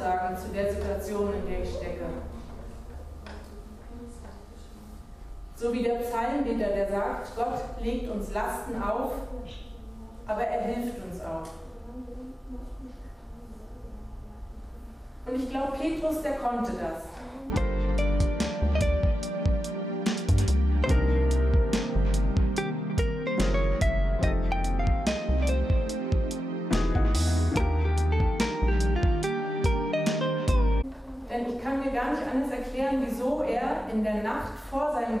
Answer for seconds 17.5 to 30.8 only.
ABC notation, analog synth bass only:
X:1
M:4/4
L:1/16
Q:"Swing 16ths" 1/4=72
K:Cdor
V:1 name="Analog synth bass" clef=bass
G,,,4 D,, D,,2 z6 G,, _D,,2 | C,,4 G,,, G,,,2 z4 z ^F,,,2 F,,,2 | F,,,4 C,, C,,2 z4 z =E,,, ^G,,, =E,,2 | E,,4 B,,, B,,,2 z6 z _A,,,2 |]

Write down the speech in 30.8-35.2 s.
Denn ich kann mir gar nicht anders erklären, wieso er in der Nacht vor seinem